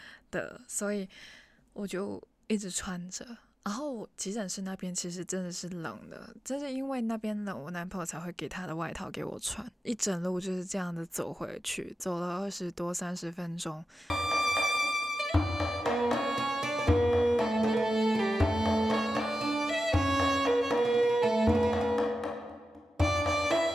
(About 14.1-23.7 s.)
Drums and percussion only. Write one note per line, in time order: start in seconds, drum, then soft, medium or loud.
14.31 tombak tek medium
14.57 tombak tek medium
14.82 tombak ka soft
15.34 tombak dum medium
15.60 tombak tek medium
15.86 tombak tek medium
16.11 tombak tek medium
16.37 tombak ka soft
16.62 tombak ka soft
16.88 tombak dum loud
17.13 tombak tek medium
17.39 tombak tek medium
17.64 tombak tek medium
17.91 tombak ka soft
18.15 tombak ka soft
18.40 tombak dum medium
18.66 tombak tek medium
18.91 tombak tek medium
19.17 tombak tek medium
19.43 tombak ka soft
19.68 tombak ka soft
19.94 tombak dum medium
20.20 tombak tek medium
20.45 tombak tek medium
20.71 tombak tek medium
20.97 tombak ka soft
21.22 tombak ka soft
21.47 tombak dum medium
21.73 tombak tek medium
21.98 tombak tek medium
22.24 tombak tek medium
22.49 tombak ka soft
22.75 tombak ka soft
23.00 tombak dum medium
23.26 tombak tek medium
23.51 tombak tek medium